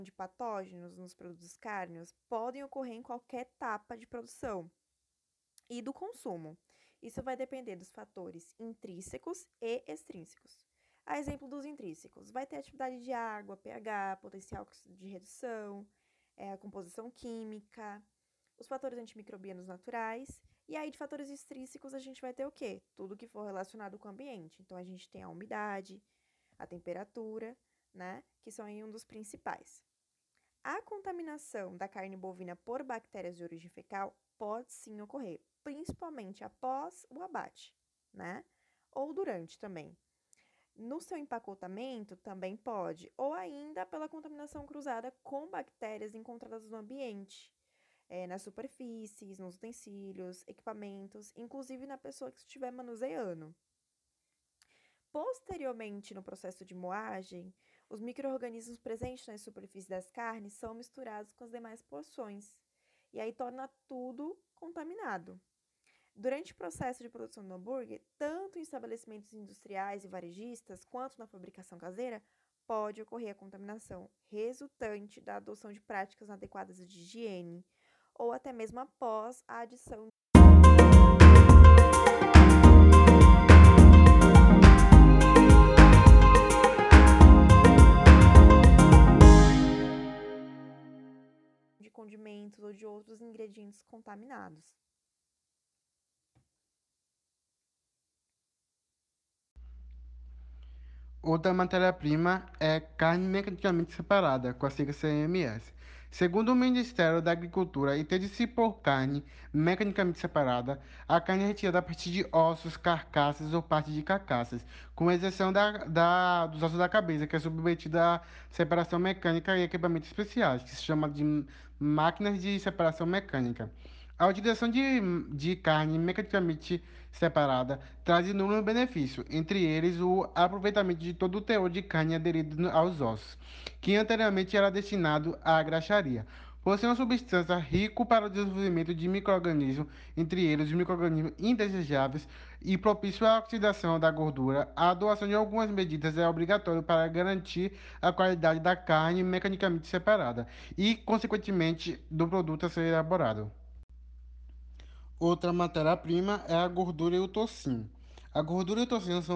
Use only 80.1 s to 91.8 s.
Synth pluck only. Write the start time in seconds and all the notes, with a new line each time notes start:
80.35 F3 G3 A#3 D#4
80.78 F3 G3 A#3 D#4
81.20 F3 G3 A#3 D#4
82.35 F3 G3 A#3 D#4
82.63 F3 G3 A#3 D#4
83.07 F3 G3 A#3 D#4
83.49 F3 G3 A#3 D#4
83.78 F3 G3 A#3 D#4
84.21 F3 G3 A#3 D#4
84.50 F3 G3 A#3 D#4
84.92 D#3 G#3 C4 D#4
85.35 D#3 G#3 C4 D#4
85.78 D#3 G#3 C4 D#4
86.92 D#3 G#3 C4 D#4
87.20 F3 G#3 C4 D#4
87.64 F3 G#3 C4 D#4
88.06 F3 G#3 C4 D#4
88.35 F3 G#3 C4 D#4
88.78 F3 G#3 C4 D#4
89.07 F3 G#3 C4 D#4
89.20 D#3 G#3 C4 D#4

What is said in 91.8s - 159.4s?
de condimentos ou de outros ingredientes contaminados. Outra matéria-prima é carne mecanicamente separada, com a sigla CMS. Segundo o Ministério da Agricultura, entende-se por carne mecanicamente separada a carne retirada a partir de ossos, carcaças ou parte de carcaças, com exceção da, da, dos ossos da cabeça, que é submetida a separação mecânica e equipamentos especiais, que se chama de máquinas de separação mecânica. A utilização de, de carne mecanicamente separada traz inúmeros benefícios, entre eles o aproveitamento de todo o teor de carne aderido aos ossos, que anteriormente era destinado à graxaria. Por ser uma substância rica para o desenvolvimento de microrganismos, entre eles os microrganismos indesejáveis, e propício à oxidação da gordura, a adoção de algumas medidas é obrigatória para garantir a qualidade da carne mecanicamente separada e, consequentemente, do produto a ser elaborado. Outra matéria-prima é a gordura e o tocino. A gordura e o tocino são